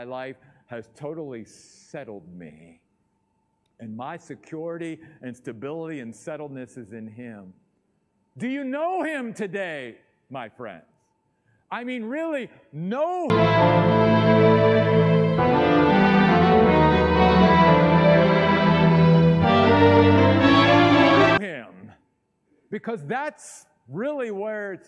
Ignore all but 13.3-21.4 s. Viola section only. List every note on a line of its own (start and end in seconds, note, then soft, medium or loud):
13.34 13.42 A3 medium
13.59 13.85 F3 medium
13.85 15.10 A3 medium
15.38 15.43 E3 medium
15.51 15.89 F3 medium
15.90 16.27 B3 medium
16.27 16.40 A3 medium
16.41 16.65 A3 medium
16.66 16.74 F#3 medium
16.92 17.00 F#3 medium
17.17 17.41 A3 medium
17.42 17.67 G3 medium
17.67 17.91 F3 medium
17.94 19.15 G3 medium
19.42 19.65 A#3 medium
19.66 20.17 D4 medium
20.16 20.41 E4 medium
20.42 20.67 E4 medium
20.68 20.93 F4 medium
20.92 21.18 E4 medium
21.17 21.38 G4 medium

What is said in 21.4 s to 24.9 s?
Him because that's really where it's